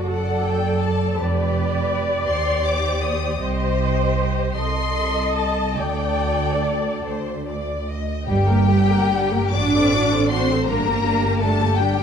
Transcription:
0.00 1.14 F#1 medium
0.00 1.14 F#2 medium
0.00 0.12 F#4 medium
0.00 0.11 D5 medium
0.11 1.16 A4 medium
0.11 1.18 A4 medium
0.11 1.16 D5 medium
0.11 0.44 F#5 medium
0.45 0.82 G5 medium
0.81 1.17 A5 medium
1.17 2.25 F1 medium
1.17 2.25 F2 medium
1.17 2.25 G4 medium
1.17 2.27 B4 medium
1.17 3.40 D5 loud
2.26 3.38 D#2 medium
2.26 3.38 G4 medium
2.26 3.40 C5 medium
2.26 2.62 C6 loud
2.64 3.02 D6 loud
3.02 3.40 D#6 medium
3.39 4.54 C2 medium
3.39 4.54 G4 medium
3.39 4.56 C5 medium
3.39 4.53 D#5 medium
4.55 5.75 C2 medium
4.55 5.77 A4 medium
4.55 5.76 D#5 medium
4.55 5.32 C6 loud
5.37 5.78 A5 loud
5.78 7.03 D2 medium
5.78 7.04 D2 medium
5.78 7.03 A4 medium
5.78 7.05 D5 medium
5.78 7.67 D5 medium
5.78 7.05 G5 loud
7.04 8.04 D2 medium
7.04 8.05 D2 medium
7.04 7.44 C5 medium
7.48 7.88 D5 medium
7.89 8.28 D#5 medium
8.26 9.38 G1 loud
8.26 8.46 G3 medium
8.26 9.50 G3 loud
8.26 8.46 G4 medium
8.26 9.50 G4 loud
8.26 9.49 G5 loud
8.48 8.68 A#3 medium
8.48 8.68 A#4 medium
8.68 8.90 G3 medium
8.68 8.90 G4 medium
8.90 9.11 A#3 medium
8.90 9.11 A#4 medium
9.12 9.31 G3 medium
9.12 9.31 G4 medium
9.33 9.54 A#3 medium
9.33 9.53 A#4 medium
9.53 10.54 A1 medium
9.53 10.29 D4 loud
9.53 9.73 D4 medium
9.53 9.73 F#4 medium
9.53 10.30 D5 loud
9.53 10.31 D6 loud
9.74 9.93 C4 medium
9.74 9.93 A4 medium
9.94 10.12 D4 medium
9.94 10.12 F#4 medium
10.12 10.31 C4 medium
10.12 10.31 A4 medium
10.30 10.68 C4 medium
10.30 10.48 D4 medium
10.30 10.48 F#4 medium
10.30 10.67 C5 loud
10.30 10.67 C6 loud
10.51 10.69 C4 medium
10.51 10.69 A4 medium
10.67 11.65 G1 medium
10.67 10.85 G3 medium
10.67 11.40 A#3 loud
10.67 10.85 D4 medium
10.67 11.42 A#4 loud
10.67 11.40 A#5 loud
10.87 11.05 A#3 medium
10.87 11.05 G4 medium
11.05 11.23 G3 medium
11.05 11.23 D4 medium
11.24 11.42 A#3 medium
11.24 11.42 G4 medium
11.41 11.59 G3 medium
11.41 11.79 A3 medium
11.41 11.59 D4 medium
11.41 11.78 A4 medium
11.41 11.78 A5 loud
11.60 11.79 A#3 medium
11.60 11.79 G4 medium
11.78 12.02 G1 medium
11.78 12.02 G3 medium
11.78 11.98 G3 medium
11.78 11.98 D4 medium
11.78 12.02 G4 loud
11.78 12.02 G5 loud
11.98 12.02 A#3 medium
11.98 12.02 G4 medium

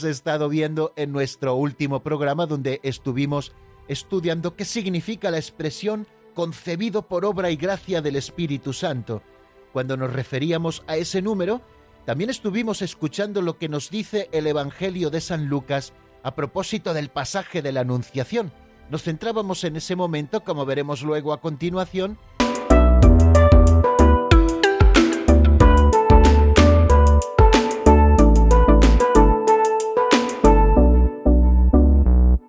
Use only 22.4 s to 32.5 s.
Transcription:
22.55 closed hi-hat medium
22.70 23.04 B1 medium
22.70 22.87 B3 medium
22.70 22.87 D4 medium
22.70 22.88 F#4 medium
22.70 22.88 D5 medium
22.70 22.84 E5 medium
22.70 closed hi-hat medium
23.03 23.47 E2 loud
23.03 23.20 B3 medium
23.03 23.20 E4 medium
23.03 23.20 G4 medium
23.03 23.20 D5 loud
23.03 kick loud
23.03 closed hi-hat medium
23.20 closed hi-hat soft
23.35 23.48 D5 medium
23.35 closed hi-hat medium
23.52 23.81 E2 loud
23.52 23.96 B3 medium
23.52 23.96 E4 medium
23.52 23.96 G4 medium
23.52 23.96 D5 medium
23.52 kick medium
23.67 closed hi-hat medium
23.84 23.96 B4 medium
23.99 24.15 D2 medium
23.99 24.29 B3 medium
23.99 24.29 E4 medium
23.99 24.29 G4 medium
23.99 24.12 B4 medium
23.99 24.29 D5 medium
23.99 closed hi-hat medium
24.31 24.65 E4 loud
24.31 kick medium
24.31 closed hi-hat medium
24.49 closed hi-hat medium
24.63 24.94 G4 loud
24.63 closed hi-hat medium
24.80 kick medium
24.80 cross-stick medium
24.96 25.42 E4 medium
24.96 snare loud
24.96 closed hi-hat medium
25.13 closed hi-hat medium
25.28 25.57 D2 medium
25.28 25.45 B3 medium
25.28 25.45 E4 medium
25.28 25.46 G4 medium
25.28 25.46 D5 medium
25.28 closed hi-hat medium
25.60 25.90 D2 loud
25.60 25.78 A3 medium
25.60 25.78 D4 medium
25.60 25.78 F#4 medium
25.60 25.74 B4 loud
25.60 25.78 D5 loud
25.60 kick loud
25.60 closed hi-hat medium
25.77 closed hi-hat soft
25.93 26.06 A4 medium
25.93 closed hi-hat medium
26.10 26.53 D2 medium
26.10 26.54 A3 medium
26.10 26.54 D4 medium
26.10 26.54 F#4 medium
26.10 26.35 A4 medium
26.10 26.54 D5 medium
26.10 kick medium
26.25 snare medium
26.25 closed hi-hat medium
26.57 26.86 E2 loud
26.57 26.87 A3 medium
26.57 26.87 D4 medium
26.57 26.87 F#4 medium
26.57 26.83 D5 medium
26.57 26.87 D5 medium
26.57 snare loud
26.57 closed hi-hat medium
26.89 27.19 D2 loud
26.89 27.03 B4 medium
26.89 closed hi-hat medium
27.07 closed hi-hat medium
27.22 closed hi-hat medium
27.39 27.51 A4 medium
27.39 kick medium
27.39 cross-stick loud
27.54 snare loud
27.54 closed hi-hat medium
27.71 closed hi-hat medium
27.86 28.15 D2 medium
27.86 28.03 A3 medium
27.86 28.03 D4 medium
27.86 28.04 F#4 medium
27.86 28.00 A4 loud
27.86 28.04 D5 medium
27.86 closed hi-hat medium
28.18 28.63 A1 loud
28.18 28.36 A3 medium
28.18 28.36 D4 medium
28.18 28.36 E4 medium
28.18 28.36 D5 loud
28.18 closed hi-hat medium
28.36 closed hi-hat soft
28.51 28.64 B4 medium
28.51 closed hi-hat medium
28.68 28.97 A1 loud
28.68 29.12 A3 medium
28.68 29.12 D4 medium
28.68 29.12 E4 medium
28.68 29.12 D5 medium
28.83 snare medium
28.83 closed hi-hat medium
29.00 29.12 B4 medium
29.00 closed hi-hat medium
29.15 29.31 G1 medium
29.15 29.45 A3 medium
29.15 29.45 D4 medium
29.15 29.45 E4 medium
29.15 29.29 A4 medium
29.15 29.45 D5 medium
29.15 closed hi-hat medium
29.47 29.61 A4 medium
29.47 closed hi-hat medium
29.65 closed hi-hat medium
29.80 closed hi-hat medium
29.97 30.09 B4 medium
30.12 snare loud
30.12 closed hi-hat medium
30.29 closed hi-hat medium
30.44 30.73 G1 medium
30.44 30.61 A3 medium
30.44 30.61 D4 medium
30.44 30.62 E4 medium
30.44 30.58 A4 medium
30.44 30.62 D5 medium
30.44 closed hi-hat medium
30.76 31.06 B1 loud
30.76 30.94 B3 medium
30.76 30.94 D4 medium
30.76 30.94 F#4 medium
30.76 30.94 D5 loud
31.25 31.69 B1 medium
31.25 31.69 B3 medium
31.25 31.70 D4 medium
31.25 31.70 F#4 medium
31.25 31.70 D5 medium
31.73 32.02 C#2 medium
31.73 32.03 B3 medium
31.73 32.03 D4 medium
31.73 32.03 F#4 medium
31.73 32.03 D5 medium
32.06 32.35 B1 loud

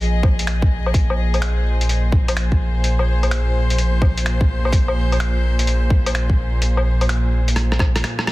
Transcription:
0.00 0.93 A#1 medium
0.00 0.92 A#2 medium
0.00 8.32 F3 medium
0.00 8.32 G#4 medium
0.00 2.68 D#5 medium
0.00 closed hi-hat medium
0.23 kick loud
0.23 low woodblock soft
0.39 closed hi-hat medium
0.47 finger snap loud
0.47 closed hi-hat medium
0.62 kick loud
0.86 low woodblock medium
0.93 8.03 A#1 medium
0.93 8.32 A#2 medium
0.93 kick loud
0.93 closed hi-hat medium
1.10 low woodblock medium
1.34 closed hi-hat soft
1.34 low woodblock medium
1.42 finger snap loud
1.42 closed hi-hat medium
1.47 8.32 C5 medium
1.81 closed hi-hat medium
1.89 closed hi-hat medium
2.12 kick loud
2.28 closed hi-hat medium
2.28 low woodblock medium
2.37 finger snap loud
2.37 closed hi-hat medium
2.52 kick medium
2.84 closed hi-hat medium
2.99 low woodblock medium
3.23 closed hi-hat soft
3.23 low woodblock medium
3.31 finger snap loud
3.31 closed hi-hat medium
3.70 closed hi-hat medium
3.78 closed hi-hat medium
4.02 kick loud
4.02 low woodblock soft
4.18 closed hi-hat medium
4.26 finger snap loud
4.26 closed hi-hat medium
4.41 kick loud
4.65 low woodblock medium
4.72 kick loud
4.72 closed hi-hat medium
4.88 low woodblock medium
5.12 closed hi-hat soft
5.12 low woodblock medium
5.20 finger snap loud
5.20 closed hi-hat medium
5.59 closed hi-hat medium
5.67 closed hi-hat medium
5.90 kick loud
6.06 closed hi-hat medium
6.06 low woodblock medium
6.15 finger snap loud
6.15 closed hi-hat medium
6.30 kick medium
6.62 closed hi-hat medium
6.77 low woodblock medium
7.01 closed hi-hat soft
7.01 low woodblock medium
7.09 finger snap loud
7.09 closed hi-hat medium
7.48 closed hi-hat medium
7.56 cross-stick medium
7.56 closed hi-hat medium
7.72 cross-stick medium
7.79 kick loud
7.79 cross-stick medium
7.79 low woodblock soft
7.96 cross-stick medium
7.96 closed hi-hat medium
8.04 finger snap loud
8.04 cross-stick medium
8.04 closed hi-hat medium
8.19 cross-stick medium
8.27 cross-stick loud
8.27 closed hi-hat soft

